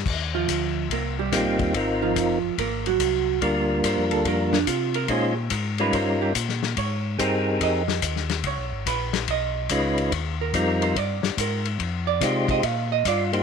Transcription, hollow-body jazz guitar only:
X:1
M:4/4
L:1/8
Q:"Swing" 1/4=143
K:Eb
V:1 name="Hollow-body jazz guitar"
z [F,F]3 [B,B] [G,G]3 | z [F,F]3 [B,B] [_G,_G]3 | z2 c =A B D F B | A G B _c =c G z2 |
_d2 c2 e3 z | _d2 _c2 e3 z | z B2 c d c B z | z d2 e f e d z |]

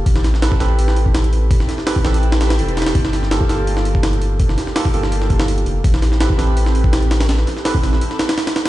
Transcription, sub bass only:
X:1
M:4/4
L:1/8
Q:1/4=166
K:Aphr
V:1 name="Sub bass" clef=bass
A,,,2 z A,,,4- A,,,- | A,,, z2 A,,,3 E,,,2 | G,,,2 z G,,,4- G,,,- | G,,, z2 G,,,4 F,,, |
A,,,2 z A,,,4- A,,,- | A,,, z2 A,,, z4 |]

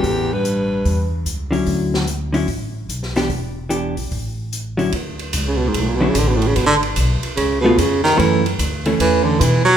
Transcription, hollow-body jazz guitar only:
X:1
M:4/4
L:1/8
Q:"Swing" 1/4=147
K:D
V:1 name="Hollow-body jazz guitar"
z6 z [D,F,CE]- | [D,F,CE]2 z [D,F,CE] z3 [E,B,DG] | z2 [E,B,DG] z4 [D,F,CE] | z4 z [D,F,CE] z2 |
z4 z [A,B,^E] z2 | [E,A,C] z2 [E,A,C]3 z2 |]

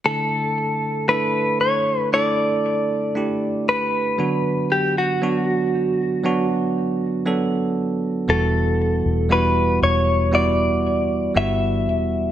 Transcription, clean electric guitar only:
X:1
M:4/4
L:1/16
Q:1/4=58
K:D
V:1 name="Clean electric guitar"
A4 B2 c2 d6 B2- | B2 G F6 z6 z | A4 B2 c2 d4 e4 |]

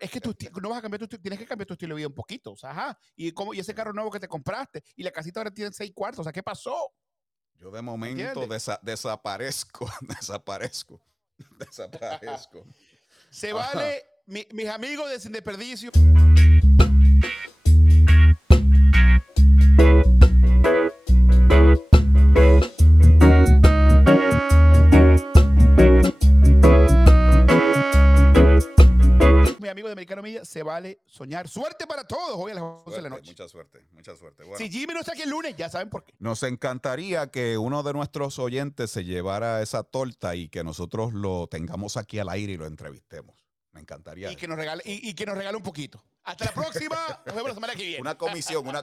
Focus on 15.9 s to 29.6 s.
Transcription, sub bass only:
X:1
M:4/4
L:1/16
Q:"Swing 16ths" 1/4=70
K:Ebphr
V:1 name="Sub bass" clef=bass
E,,3 D,, D,,2 z2 E,,2 E,, z D,,2 C,, z | D,,3 C,,3 z2 C,,2 D,, z D,,2 D,, z | E,,3 D,, D,,2 z2 E,,2 E,, z D,,2 C,, z | D,,3 C,, C,,2 z2 D,,2 D,, z C,,2 D,, z |]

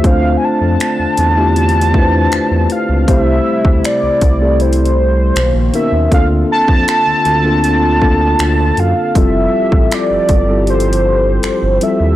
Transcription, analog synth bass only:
X:1
M:4/4
L:1/16
Q:1/4=79
K:F
V:1 name="Analog synth bass" clef=bass
D,,2 z F,, z E,, E,,6 E,, E,, z _D,, | C,,2 z D,, z C,, C,,6 =B,,, ^A,,, z ^D,, | D,,2 z F,, z D,, D,,6 D,,2 _G,, z | F,,,2 z A,,, z G,,, G,,,6 G,,, G,,, z _E,, |]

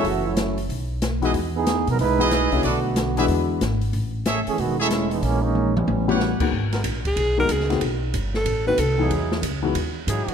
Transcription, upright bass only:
X:1
M:4/4
L:1/8
Q:"Swing" 1/4=186
K:Elyd
V:1 name="Upright bass" clef=bass
F,,,4 B,,,4 | E,,3 B,, B,,,3 ^B,,, | B,,,4 E,,2 G,,,2 | =A,,,3 z E,,,4 |
A,,,4 =A,,,3 z | G,,,2 A,,,2 B,,,2 C,,2 | B,,,2 =G,,,2 =A,,,2 =C,,2 | E,,2 C,,2 D,,2 G,, z |]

